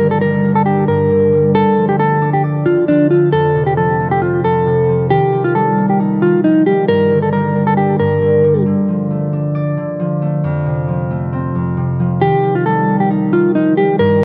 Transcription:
Already playing: G2 A#3 C4
0.00 D3
0.11 A4
0.22 G3 A#4
0.44 A#3
0.56 A4
0.66 D4 G4
0.88 G2 A#4
1.10 D3
1.33 G3
1.55 D3 A4
1.77 F3
1.89 G4
1.99 A3 A4
2.22 D4
2.33 G4
2.44 D5
2.66 D3 F4
2.88 F3 D4
3.10 A3 F4
3.32 F2 A4
3.55 C3
3.66 G4
3.77 F3 A4
3.99 A3
4.11 G4
4.22 C4 F4
4.44 F2 A4
4.66 C3
4.88 F3
5.10 D#3 G4
5.33 F3
5.44 F4
5.55 G3 A4
5.77 A#3
5.89 G4
5.99 D#4
6.22 D#3 F4
6.44 F3 D#4
6.66 G3 G4
6.88 G2 A#4
7.10 D3
7.22 A4
7.33 G3 A#4
7.55 A#3
7.67 A4
7.77 D4 G4
7.99 G2 A#4
8.22 D3
8.44 G3
8.66 D3
8.88 F3
9.11 A3
9.33 D4
9.55 D5
9.77 D3
9.99 F3
10.22 A3
10.44 F2
10.66 C3
10.88 F3
11.11 A3
11.33 C4
11.55 F2
11.77 C3
11.99 F3
12.22 D#3 G4
12.44 F3
12.55 F4
12.66 G3 A4
12.88 A#3
13.00 G4
13.11 D#4
13.33 D#3 F4
13.55 F3 D#4
13.77 G3 G4
13.99 G2 A#4

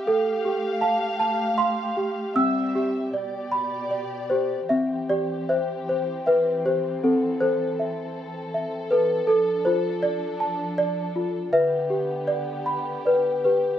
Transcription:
Already playing: G4
0.06 A3 A4 F5
0.45 G4
0.81 F5 A5
1.20 A5
1.58 F5 C6
1.97 G4
2.34 G3 C4 E5 E6
2.75 G4
3.13 B2 G4 D5
3.52 B5
3.91 D5
4.30 G4 C5
4.67 E3 C4 G4 E5
5.09 G4 D5
5.49 C5 E5
5.89 C5
6.26 B4 E5
6.65 G4 C5
7.02 C4 A4
7.40 A4 C5
7.79 E5
8.54 E5
8.91 A4 B4
9.27 F3 D4 A4
9.65 F4 C5
10.03 D5
10.40 A5
10.78 D5
11.16 F4
11.51 D3 B3 G4 B4 E5
11.90 G4
12.27 D5
12.66 B5
13.05 B4 D5
13.44 G4 B4

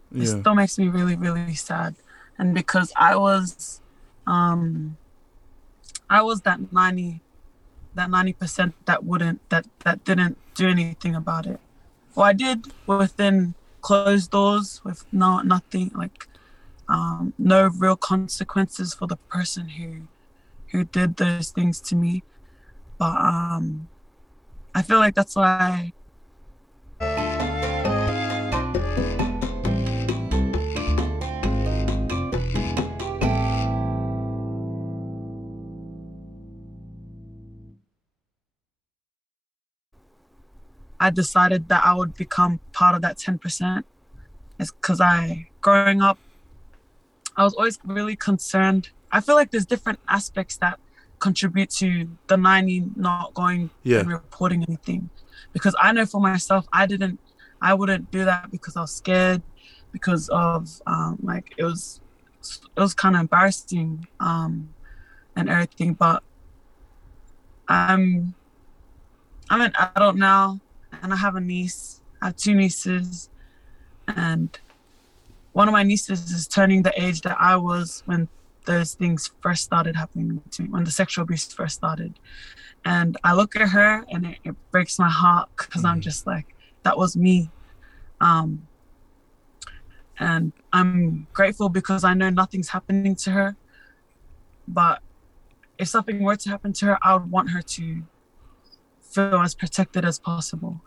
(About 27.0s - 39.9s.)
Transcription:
Already playing: D2 A4 D5 E5
27.17 A3 D4 F4 A4, low agogo, claves
27.40 D3 A3 D4 F4 A4 F5, cowbell, low timbale, low agogo, short guiro
27.62 C4, cowbell, short guiro
27.85 G#1 G#3 C4 F4 G#4 D#5, cowbell, low agogo, long guiro, claves
28.07 G#2 D#4 G#4 F5
28.29 cowbell, low timbale, low agogo, short guiro
28.51 B1 C4 D4 D#4 F4 C5, cowbell, low agogo, short guiro, claves
28.74 E1 G#4 D5, muted steel-string acoustic guitar stroke, cowbell, high bongo, long guiro
28.96 D3 G#3 B3 E4 B4, low bongo
29.19 D3 G#3 B3 E4, cowbell, low bongo, low timbale, low agogo, short guiro, claves
29.41 C5, cowbell, low bongo, short guiro
29.64 A1 E3 G3 C4 E4, high bongo, long guiro
29.86 high timbale
30.09 E4, high bongo, high timbale, low timbale, short guiro, claves
30.31 C2 G3 C4 E4 A4, high timbale, short guiro
30.53 D2, muted steel-string acoustic guitar stroke, high bongo, long guiro
30.75 A3 D4 F4 D5, high timbale, claves
30.87 D2
30.98 D3 A3 D4 F4 A4, high bongo, low bongo, high timbale, low timbale, short guiro
31.21 C4, short guiro
31.43 G#1 G#3 C4 F4, high bongo, high timbale, long guiro, claves
31.66 D#4
31.88 high bongo, high timbale, low timbale, short guiro
32.10 F1 C4 F4 D5, high bongo, high timbale, short guiro, claves
32.32 E1 B4, muted steel-string acoustic guitar stroke, high bongo, long guiro
32.54 D3 G#3 B3 E4 G#4, high bongo, high timbale
32.66 E1
32.77 D3 G#3 B3 E4, high bongo, low bongo, high timbale, low timbale, short guiro, claves
32.99 G4, high bongo, high timbale, short guiro
33.20 A1 A2 E3 G3 A3 C4 E4 G4, low bongo, low timbale, long guiro, claves

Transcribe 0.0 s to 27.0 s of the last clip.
It still makes me really really sad, and because I was, um, I was that 90 that 90% that wouldn't that that didn't do anything about it well i did within closed doors with no nothing like um no real consequences for the person who who did those things to me. But um i feel like that's why